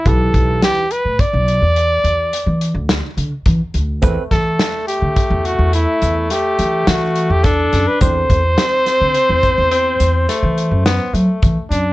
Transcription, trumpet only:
\new Staff \with { instrumentName = "Trumpet" } { \time 7/4 \key a \dorian \tempo 4 = 106 a'4 g'8 b'8 d''2. r2 | r8 a'4 g'4 fis'8 e'4 g'4 fis'8. g'16 a'8. b'16 | c''1. r8 d'8 | }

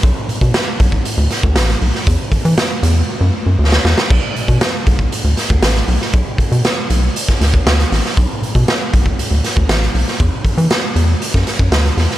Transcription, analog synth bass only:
\new Staff \with { instrumentName = "Analog synth bass" } { \clef bass \time 4/4 \key b \minor \tempo 4 = 118 b,,16 r16 b,16 b,16 r8 b,,8 r16 d,16 r16 d,16 a,,8 b,,16 r16 | e,16 r16 e16 e16 r8 e,8 r16 fis,16 r16 fis,16 d,8 e,16 r16 | b,,16 r16 b,16 b,16 r8 b,,8 r16 d,16 r16 d,16 a,,8 b,,16 r16 | b,,16 r16 b,16 b,16 r8 b,,8 r8 d,8 d,8 a,,16 r16 |
b,,16 r16 b,16 b,16 r8 b,,8 d,16 d,16 r16 d,16 a,,8 b,,16 r16 | e,16 r16 e16 e16 r8 e,8 r16 fis,16 r16 fis,16 d,8 e,16 r16 | }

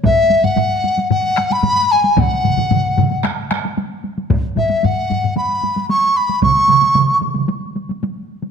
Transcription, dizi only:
\new Staff \with { instrumentName = "Dizi" } { \time 4/4 \tempo 4 = 113 e''8. fis''4~ fis''16 fis''8. b''8. gis''8 | fis''2 r2 | r8 e''8 fis''4 b''4 cis'''8 b''8 | cis'''4. r2 r8 | }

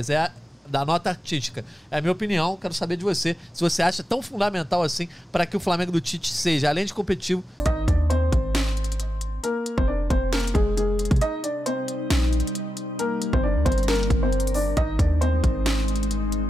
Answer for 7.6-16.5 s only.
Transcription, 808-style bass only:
\new Staff \with { instrumentName = "808-style bass" } { \clef bass \time 4/4 \key aes \lydian \tempo 4 = 135 aes,,8 ees,4 aes,,2~ aes,,8 | r8. f,,8. f,,4 f,,4~ f,,16 c16 | r2 bes,,8. r4 r16 | r8. g,,8 d,16 g,,4 g,,4. |
aes,,8 ees,4 aes,,2~ aes,,8 | }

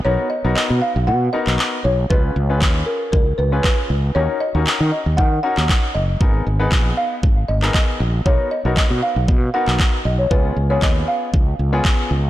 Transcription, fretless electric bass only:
\new Staff \with { instrumentName = "Fretless electric bass" } { \clef bass \time 4/4 \key ces \lydian \tempo 4 = 117 b,,16 r8 b,,16 r16 b,16 r16 b,,16 b,8 r16 b,,16 r8 b,,8 | des,8 des,8 ees,8 r8 des,8 des,8 r8 des,8 | ees,16 r8 ees,16 r16 ees16 r16 ees,16 ees8 r16 ees,16 r8 ges,,8 | aes,,8 aes,,8 bes,,8 r8 aes,,8 aes,,8 r8 bes,,8 |
b,,16 r8 b,,16 r16 b,16 r16 b,,16 b,8 r16 b,,16 r8 b,,8 | des,8 des,8 ees,8 r8 des,8 des,8 r8 des,8 | }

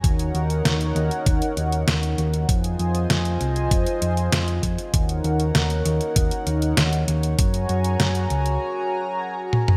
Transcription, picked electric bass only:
\new Staff \with { instrumentName = "Picked electric bass" } { \clef bass \time 4/4 \key ees \dorian \tempo 4 = 98 ees,8 ees,8 ees,8 ees,8 ees,8 ees,8 ees,8 ees,8 | f,8 f,8 f,8 c,8 f,8 f,8 f,8 f,8 | ees,8 ees,8 ees,8 ees,8 ees,8 ees,8 ees,8 ees,8 | ges,8 ges,8 ges,8 des,8 r2 | }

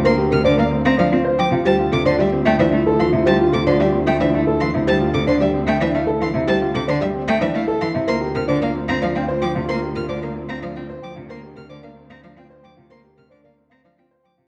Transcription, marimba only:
\new Staff \with { instrumentName = "Marimba" } { \time 3/4 \key g \dorian \tempo 4 = 112 c''16 r16 bes'16 c''16 d''16 r16 f''16 c''16 f''16 r16 g''16 f''16 | c''16 r16 a'16 c''16 d''16 r16 e''16 c''16 e''16 r16 f''16 e''16 | c''16 r16 a'16 c''16 d''16 r16 e''16 c''16 e''16 r16 f''16 e''16 | c''16 r16 a'16 c''16 d''16 r16 e''16 c''16 e''16 r16 f''16 e''16 |
c''16 r16 a'16 c''16 d''16 r16 e''16 c''16 e''16 r16 f''16 e''16 | c''16 r16 bes'16 c''16 d''16 r16 f''16 c''16 f''16 r16 g''16 f''16 | c''16 r16 bes'16 c''16 d''16 r16 f''16 c''16 f''16 r16 g''16 f''16 | c''16 r16 bes'16 c''16 d''16 r16 f''16 c''16 f''16 r16 g''16 f''16 |
c''16 r16 bes'16 c''16 d''16 r16 f''16 c''16 f''16 r16 g''16 f''16 | }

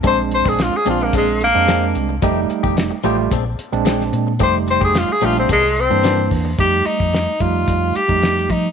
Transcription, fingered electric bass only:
\new Staff \with { instrumentName = "Fingered electric bass" } { \clef bass \time 4/4 \key f \mixolydian \tempo 4 = 110 bes,,8. bes,,8 r16 bes,,8 bes,,8. f,8. c,8 | f,,8 r16 f,,8 r16 a,,8 bes,,8 r16 bes,,8. bes,8 | f,,8. f,,8 r16 bes,,8 c,8. g,8. e,8 | f,8 r16 f,8 r16 f,8 f,8 r16 f,8. f8 | }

